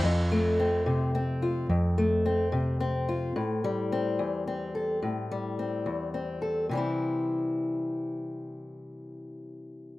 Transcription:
<<
  \new Staff \with { instrumentName = "Steel-string acoustic guitar" } { \time 6/8 \key c \major \tempo 4. = 72 << { r8 a8 c'4 c'8 f'8 | r8 a8 c'4 c'8 f'8 | r8 g8 c'4 c'8 a'8 | r8 g8 c'4 c'8 a'8 |
<e g c' e'>2.~ | <e g c' e'>2. | } \\ { f,4. c4. | f,4. c4. | a,4. e,4. | a,4. e,4. |
c2.~ | c2. | } >> }
  \new Staff \with { instrumentName = "Picked electric bass" } { \clef bass \time 6/8 \key c \major f,2. | f,2. | r2. | r2. |
r2. | r2. | }
>>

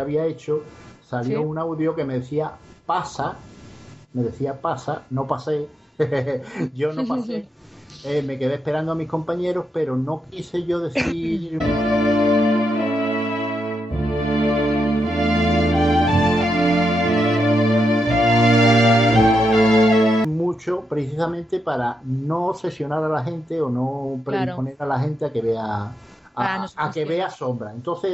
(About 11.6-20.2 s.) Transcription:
<<
  \new Staff \with { instrumentName = "Violin section" } { \time 6/8 \key d \minor \tempo 4. = 55 d''4. r4. | r4. f''4 g''8 | a''8 f''4 e''8 d''4 | f''4. g''8 f''8 e''8 | }
  \new Staff \with { instrumentName = "Violin section" } { \time 6/8 \key d \minor << { d''4. e''4 r8 | d''4. d''4. | d''2. | d''4. cis''4. | } \\ { f'4. e'4~ e'16 r16 | f'4. f'4. | f'2. | f'8. g'8. a'4. | } >> }
  \new Staff \with { instrumentName = "Viola section" } { \time 6/8 \key d \minor <a d'>4. <a cis'>4 r8 | <a d'>4. <a d'>4. | <a d'>2. | <bes d'>4. <a e'>4. | }
  \new Staff \with { instrumentName = "Cello section" } { \clef bass \time 6/8 \key d \minor a,2~ a,8 r8 | d,4. e,4. | f,4. a,4. | bes,4. a,4. | }
  \new Staff \with { instrumentName = "Double bass section" } { \clef bass \time 6/8 \key d \minor a,,4 r2 | d,4 r2 | f,,4 r2 | bes,,4 r8 a,,4 r8 | }
>>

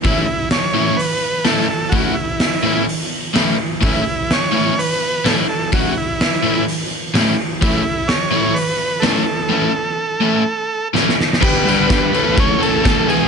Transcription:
<<
  \new Staff \with { instrumentName = "Transistor combo organ" } { \time 4/4 \key a \mixolydian \tempo 4 = 127 e'4 cis''4 b'4 a'8 a'8 | fis'8 e'4. r2 | e'4 cis''4 b'4 a'8 a'8 | fis'8 e'4. r2 |
e'4 cis''4 b'4 a'8 a'8~ | a'2. r4 | b'2 cis''8 a'4 gis'8 | }
  \new Staff \with { instrumentName = "Overdriven electric guitar" } { \time 4/4 \key a \mixolydian <a, e a cis' e'>8 r4 <a, e a cis' e'>8 r4 <a, e a cis' e'>8 r8 | <a, e a cis' e'>8 r4 <a, e a cis' e'>8 r4 <a, e a cis' e'>8 r8 | <a, e a cis' e'>8 r4 <a, e a cis' e'>8 r4 <a, e a cis' e'>8 r8 | <a, e a cis' e'>8 r4 <a, e a cis' e'>8 r4 <a, e a cis' e'>8 r8 |
<a, e a cis' e'>8 r4 <a, e a cis' e'>8 r4 <a, e a cis' e'>8 r8 | <a, e a cis' e'>8 r4 <a, e a cis' e'>8 r4 <a, e a cis' e'>8 r8 | <g, d g b d' g'>8 <g, d g b d' g'>8 <g, d g b d' g'>8 <a, e a cis' a'>8 <a, e a cis' a'>8 <a, e a cis' a'>8 <a, e a cis' a'>8 <e, b, e gis b gis'>8 | }
  \new DrumStaff \with { instrumentName = "Drums" } \drummode { \time 4/4 <hho bd>4 <hho sn>4 hho4 <hho sn>4 | <hho bd>4 <hho sn>4 hho4 <hho sn>4 | <hho bd>4 <hho sn>4 hho4 <hho sn>4 | <hho bd>4 <hho sn>4 hho4 <hho sn>4 |
<hho bd>4 <hho sn>4 hho4 <hho sn>4 | r4 r4 r4 sn16 sn16 sn16 sn16 | <cymc bd>8 cymr8 <bd cymr sn>8 cymr8 <bd cymr>8 cymr8 <bd cymr sn>8 cymr8 | }
>>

